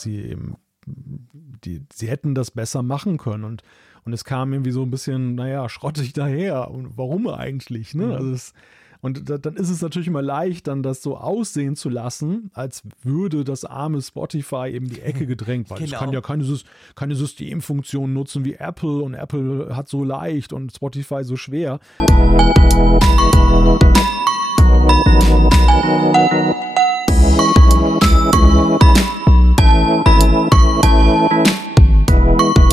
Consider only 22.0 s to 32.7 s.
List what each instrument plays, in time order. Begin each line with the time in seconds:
22.08 808-style bass E1, tonewheel organ E3 G#3 B3 E4, kick, closed hi-hat
22.39 synth bell G#5
22.55 808-style bass E1, tonewheel organ E3 G#3 B3 E4, kick
22.71 closed hi-hat
23.01 808-style bass F#1, tonewheel organ E3 G#3 B3 E4, synth bell B5, kick, snare, clap
23.18 synth bell C#6
23.33 808-style bass E1, tonewheel organ E3 G#3 B3 E4, kick, closed hi-hat
23.81 808-style bass E1, tonewheel organ E3 G#3 B3 E4, kick
23.95 synth bell B5, snare, clap, closed hi-hat
24.27 synth bell C#6
24.58 808-style bass B1, tonewheel organ D#3 F#3 B3 D#4, kick, closed hi-hat
24.89 synth bell B5
25.06 808-style bass A1, tonewheel organ D#3 F#3 B3 D#4
25.21 snare, closed hi-hat
25.52 808-style bass B1, tonewheel organ D#3 F#3 B3 D#4, synth bell B5, kick, snare, clap
25.68 synth bell G#5
25.83 tonewheel organ D#3 F#3 B3 D#4
26.14 synth bell F#5
26.31 tonewheel organ D#3 F#3 B3 D#4
26.76 synth bell F#5
27.08 808-style bass C#2, tonewheel organ E3 G#3 C#4 E4, kick, closed hi-hat, crash
27.39 synth bell C#6
27.55 808-style bass B1, tonewheel organ E3 G#3 C#4 E4, kick
27.71 closed hi-hat
28.01 808-style bass C#2, tonewheel organ E3 G#3 C#4 E4, synth bell E6, kick, snare, clap
28.33 808-style bass C#2, tonewheel organ E3 G#3 C#4 E4, synth bell C#6, kick, closed hi-hat
28.81 tonewheel organ E3 G#3 C#4 E4, synth bell B5, kick
28.95 snare, clap, closed hi-hat
29.27 808-style bass B1
29.58 808-style bass A1, tonewheel organ E3 A3 C#4 E4, synth bell A5, kick, closed hi-hat
30.06 808-style bass G#1, tonewheel organ E3 A3 C#4 E4, synth bell B5
30.21 closed hi-hat
30.52 808-style bass A1, tonewheel organ E3 A3 C#4 E4, synth bell C#6, kick
30.83 808-style bass A1, tonewheel organ E3 A3 C#4 E4, synth bell A5, closed hi-hat
31.30 tonewheel organ E3 A3 C#4 E4
31.45 snare, clap, closed hi-hat
31.77 808-style bass G#1, kick
32.08 808-style bass E1, tonewheel organ E3 G#3 B3 E4, kick, closed hi-hat
32.39 synth bell C#6
32.56 808-style bass E1, tonewheel organ E3 G#3 B3 E4, kick